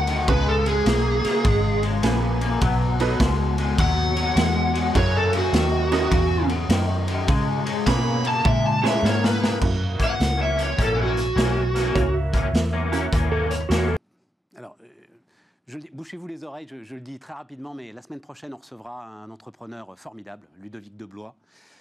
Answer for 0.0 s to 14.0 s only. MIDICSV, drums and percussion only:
0, 0, Header, 1, 2, 480
1, 0, Start_track
1, 0, Tempo, 583658
1, 235, Time_signature, 4, 2, 24, 8
1, 11487, End_track
2, 0, Start_track
2, 0, Title_t, "Drums"
2, 59, Note_on_c, 9, 51, 68
2, 141, Note_off_c, 9, 51, 0
2, 231, Note_on_c, 9, 36, 114
2, 231, Note_on_c, 9, 51, 83
2, 313, Note_off_c, 9, 36, 0
2, 313, Note_off_c, 9, 51, 0
2, 543, Note_on_c, 9, 51, 61
2, 625, Note_off_c, 9, 51, 0
2, 708, Note_on_c, 9, 51, 87
2, 716, Note_on_c, 9, 38, 105
2, 790, Note_off_c, 9, 51, 0
2, 799, Note_off_c, 9, 38, 0
2, 1024, Note_on_c, 9, 51, 61
2, 1032, Note_on_c, 9, 38, 33
2, 1106, Note_off_c, 9, 51, 0
2, 1114, Note_off_c, 9, 38, 0
2, 1189, Note_on_c, 9, 51, 75
2, 1191, Note_on_c, 9, 36, 111
2, 1272, Note_off_c, 9, 51, 0
2, 1273, Note_off_c, 9, 36, 0
2, 1504, Note_on_c, 9, 51, 54
2, 1586, Note_off_c, 9, 51, 0
2, 1669, Note_on_c, 9, 51, 89
2, 1678, Note_on_c, 9, 38, 115
2, 1752, Note_off_c, 9, 51, 0
2, 1760, Note_off_c, 9, 38, 0
2, 1984, Note_on_c, 9, 51, 65
2, 2066, Note_off_c, 9, 51, 0
2, 2150, Note_on_c, 9, 51, 88
2, 2153, Note_on_c, 9, 36, 110
2, 2232, Note_off_c, 9, 51, 0
2, 2235, Note_off_c, 9, 36, 0
2, 2466, Note_on_c, 9, 51, 65
2, 2548, Note_off_c, 9, 51, 0
2, 2630, Note_on_c, 9, 51, 84
2, 2632, Note_on_c, 9, 36, 84
2, 2639, Note_on_c, 9, 38, 109
2, 2713, Note_off_c, 9, 51, 0
2, 2714, Note_off_c, 9, 36, 0
2, 2721, Note_off_c, 9, 38, 0
2, 2944, Note_on_c, 9, 51, 65
2, 3027, Note_off_c, 9, 51, 0
2, 3111, Note_on_c, 9, 51, 89
2, 3112, Note_on_c, 9, 36, 107
2, 3193, Note_off_c, 9, 51, 0
2, 3195, Note_off_c, 9, 36, 0
2, 3425, Note_on_c, 9, 51, 61
2, 3508, Note_off_c, 9, 51, 0
2, 3592, Note_on_c, 9, 51, 94
2, 3600, Note_on_c, 9, 38, 126
2, 3674, Note_off_c, 9, 51, 0
2, 3682, Note_off_c, 9, 38, 0
2, 3909, Note_on_c, 9, 51, 70
2, 3991, Note_off_c, 9, 51, 0
2, 4073, Note_on_c, 9, 36, 112
2, 4074, Note_on_c, 9, 51, 90
2, 4155, Note_off_c, 9, 36, 0
2, 4156, Note_off_c, 9, 51, 0
2, 4382, Note_on_c, 9, 51, 67
2, 4464, Note_off_c, 9, 51, 0
2, 4552, Note_on_c, 9, 51, 81
2, 4561, Note_on_c, 9, 38, 108
2, 4635, Note_off_c, 9, 51, 0
2, 4643, Note_off_c, 9, 38, 0
2, 4866, Note_on_c, 9, 51, 67
2, 4874, Note_on_c, 9, 38, 36
2, 4948, Note_off_c, 9, 51, 0
2, 4957, Note_off_c, 9, 38, 0
2, 5030, Note_on_c, 9, 36, 114
2, 5031, Note_on_c, 9, 51, 80
2, 5112, Note_off_c, 9, 36, 0
2, 5113, Note_off_c, 9, 51, 0
2, 5340, Note_on_c, 9, 51, 57
2, 5423, Note_off_c, 9, 51, 0
2, 5507, Note_on_c, 9, 51, 92
2, 5515, Note_on_c, 9, 38, 121
2, 5589, Note_off_c, 9, 51, 0
2, 5597, Note_off_c, 9, 38, 0
2, 5821, Note_on_c, 9, 51, 63
2, 5903, Note_off_c, 9, 51, 0
2, 5987, Note_on_c, 9, 51, 79
2, 5990, Note_on_c, 9, 36, 116
2, 6069, Note_off_c, 9, 51, 0
2, 6072, Note_off_c, 9, 36, 0
2, 6304, Note_on_c, 9, 51, 67
2, 6386, Note_off_c, 9, 51, 0
2, 6470, Note_on_c, 9, 36, 86
2, 6470, Note_on_c, 9, 51, 87
2, 6478, Note_on_c, 9, 38, 114
2, 6552, Note_off_c, 9, 36, 0
2, 6552, Note_off_c, 9, 51, 0
2, 6560, Note_off_c, 9, 38, 0
2, 6782, Note_on_c, 9, 51, 68
2, 6865, Note_off_c, 9, 51, 0
2, 6950, Note_on_c, 9, 36, 112
2, 6952, Note_on_c, 9, 48, 70
2, 7032, Note_off_c, 9, 36, 0
2, 7035, Note_off_c, 9, 48, 0
2, 7281, Note_on_c, 9, 38, 76
2, 7363, Note_off_c, 9, 38, 0
2, 7442, Note_on_c, 9, 38, 79
2, 7524, Note_off_c, 9, 38, 0
2, 7602, Note_on_c, 9, 38, 96
2, 7684, Note_off_c, 9, 38, 0
2, 7760, Note_on_c, 9, 38, 100
2, 7843, Note_off_c, 9, 38, 0
2, 7908, Note_on_c, 9, 36, 93
2, 7908, Note_on_c, 9, 49, 85
2, 7990, Note_off_c, 9, 49, 0
2, 7991, Note_off_c, 9, 36, 0
2, 8221, Note_on_c, 9, 36, 69
2, 8223, Note_on_c, 9, 42, 55
2, 8304, Note_off_c, 9, 36, 0
2, 8305, Note_off_c, 9, 42, 0
2, 8392, Note_on_c, 9, 42, 66
2, 8400, Note_on_c, 9, 38, 92
2, 8474, Note_off_c, 9, 42, 0
2, 8482, Note_off_c, 9, 38, 0
2, 8706, Note_on_c, 9, 42, 55
2, 8788, Note_off_c, 9, 42, 0
2, 8870, Note_on_c, 9, 36, 86
2, 8872, Note_on_c, 9, 42, 66
2, 8952, Note_off_c, 9, 36, 0
2, 8954, Note_off_c, 9, 42, 0
2, 9187, Note_on_c, 9, 42, 46
2, 9270, Note_off_c, 9, 42, 0
2, 9355, Note_on_c, 9, 42, 72
2, 9363, Note_on_c, 9, 38, 101
2, 9437, Note_off_c, 9, 42, 0
2, 9445, Note_off_c, 9, 38, 0
2, 9669, Note_on_c, 9, 42, 52
2, 9677, Note_on_c, 9, 38, 29
2, 9751, Note_off_c, 9, 42, 0
2, 9759, Note_off_c, 9, 38, 0
2, 9832, Note_on_c, 9, 36, 91
2, 9833, Note_on_c, 9, 42, 68
2, 9915, Note_off_c, 9, 36, 0
2, 9915, Note_off_c, 9, 42, 0
2, 10145, Note_on_c, 9, 36, 72
2, 10148, Note_on_c, 9, 42, 55
2, 10227, Note_off_c, 9, 36, 0
2, 10230, Note_off_c, 9, 42, 0
2, 10317, Note_on_c, 9, 42, 73
2, 10325, Note_on_c, 9, 38, 98
2, 10399, Note_off_c, 9, 42, 0
2, 10407, Note_off_c, 9, 38, 0
2, 10631, Note_on_c, 9, 42, 58
2, 10713, Note_off_c, 9, 42, 0
2, 10795, Note_on_c, 9, 36, 91
2, 10797, Note_on_c, 9, 42, 71
2, 10877, Note_off_c, 9, 36, 0
2, 10879, Note_off_c, 9, 42, 0
2, 11109, Note_on_c, 9, 42, 55
2, 11191, Note_off_c, 9, 42, 0
2, 11274, Note_on_c, 9, 42, 78
2, 11282, Note_on_c, 9, 38, 98
2, 11356, Note_off_c, 9, 42, 0
2, 11364, Note_off_c, 9, 38, 0
2, 11487, End_track
0, 0, End_of_file